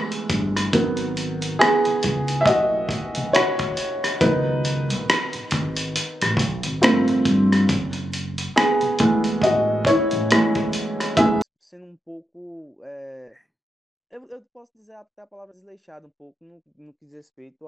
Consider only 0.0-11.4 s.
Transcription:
Already playing: upright piano E3 G#3 A3 B3
0.12 closed hi-hat
0.30 fingered electric bass G1, kick, closed hi-hat
0.57 cross-stick, closed hi-hat
0.73 fingered electric bass G#1, upright piano D#3 F#3 B3, kick, closed hi-hat
0.97 closed hi-hat
1.17 closed hi-hat
1.42 closed hi-hat
1.59 upright piano B3 G#4, cross-stick, closed hi-hat
1.85 muted fingered electric bass stroke, closed hi-hat
2.03 fingered electric bass C#2, kick, closed hi-hat
2.28 closed hi-hat
2.41 upright piano E5
2.46 fingered electric bass B1, upright piano F#4 D#5, kick, closed hi-hat
2.89 kick, closed hi-hat
3.15 fingered electric bass B1, closed hi-hat
3.33 upright piano F#4 C#5, cross-stick, closed hi-hat
3.59 kick, closed hi-hat
3.77 closed hi-hat
4.04 cross-stick, closed hi-hat
4.21 fingered electric bass C#2, upright piano D#3 F#3 B3 D#4 B4, kick, closed hi-hat
4.65 closed hi-hat
4.90 closed hi-hat
5.10 cross-stick, closed hi-hat
5.33 muted fingered electric bass stroke, closed hi-hat
5.51 fingered electric bass G#1, kick, closed hi-hat
5.77 closed hi-hat
5.96 closed hi-hat
6.22 fingered electric bass A1, cross-stick, closed hi-hat
6.37 fingered electric bass B1, kick, closed hi-hat
6.63 fingered electric bass G#1, closed hi-hat
6.82 fingered electric bass G1, upright piano F3 A3 A#3 C4, cross-stick, closed hi-hat
7.08 fingered electric bass G1, closed hi-hat
7.25 fingered electric bass G2, kick, closed hi-hat
7.52 cross-stick, closed hi-hat
7.69 fingered electric bass F#1, kick, closed hi-hat
7.93 closed hi-hat
8.13 closed hi-hat
8.38 closed hi-hat
8.56 upright piano B3 G#4, cross-stick, closed hi-hat
8.81 muted fingered electric bass stroke, closed hi-hat
8.99 fingered electric bass B1, upright piano E3 G#3 A3 B3, kick, closed hi-hat
9.24 closed hi-hat
9.42 fingered electric bass A1, upright piano F#4 D#5, kick, closed hi-hat
9.85 upright piano E4 C#5, kick, closed hi-hat
10.11 fingered electric bass A1, closed hi-hat
10.31 upright piano E3 G#3 A3 B3, cross-stick, closed hi-hat
10.55 kick, closed hi-hat
10.73 closed hi-hat
11.00 cross-stick, closed hi-hat
11.17 fingered electric bass F#1, upright piano E3 G#3 A3 B3 G#4 E5, kick, closed hi-hat

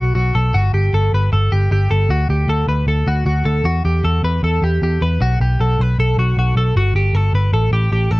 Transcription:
Already playing: picked electric bass B1, clean electric guitar F#4
0.15 picked electric bass B1, clean electric guitar F#4
0.35 picked electric bass B1, clean electric guitar A4
0.54 picked electric bass G1, clean electric guitar F#4
0.73 picked electric bass G1, clean electric guitar G4
0.93 picked electric bass G1, clean electric guitar A4
1.13 picked electric bass G1, clean electric guitar B4
1.33 picked electric bass G1, clean electric guitar A4
1.52 picked electric bass G1, clean electric guitar G4
1.71 picked electric bass G1, clean electric guitar G4
1.90 picked electric bass G1, clean electric guitar A4
2.09 picked electric bass D2, clean electric guitar F#4
2.29 picked electric bass D2, clean electric guitar G4
2.48 picked electric bass D2, clean electric guitar A4
2.68 picked electric bass D2, clean electric guitar B4
2.87 picked electric bass D2, clean electric guitar A4
3.07 picked electric bass D2, clean electric guitar F#4
3.26 picked electric bass D2, clean electric guitar F#4
3.45 picked electric bass D2, clean electric guitar A4
3.64 picked electric bass E2, clean electric guitar F#4
3.85 picked electric bass E2, clean electric guitar G4
4.04 picked electric bass E2, clean electric guitar A4
4.23 picked electric bass E2, clean electric guitar B4
4.43 picked electric bass E2, clean electric guitar A4
4.62 picked electric bass E2, clean electric guitar G4
4.82 picked electric bass E2, clean electric guitar G4
5.01 picked electric bass E2, clean electric guitar B4
5.21 picked electric bass B1, clean electric guitar F#4
5.40 picked electric bass B1, clean electric guitar G4
5.60 picked electric bass B1, clean electric guitar A4
5.79 picked electric bass B1, clean electric guitar B4
5.99 picked electric bass B1, clean electric guitar A4
6.17 picked electric bass B1, clean electric guitar F#4
6.37 picked electric bass B1, clean electric guitar F#4
6.56 picked electric bass B1, clean electric guitar A4
6.76 picked electric bass G1, clean electric guitar F#4
6.94 picked electric bass G1, clean electric guitar G4
7.13 picked electric bass G1, clean electric guitar A4
7.33 picked electric bass G1, clean electric guitar B4
7.53 picked electric bass A1, clean electric guitar A4
7.71 picked electric bass A1, clean electric guitar G4
7.92 picked electric bass A1, clean electric guitar G4
8.11 picked electric bass A1, clean electric guitar A4

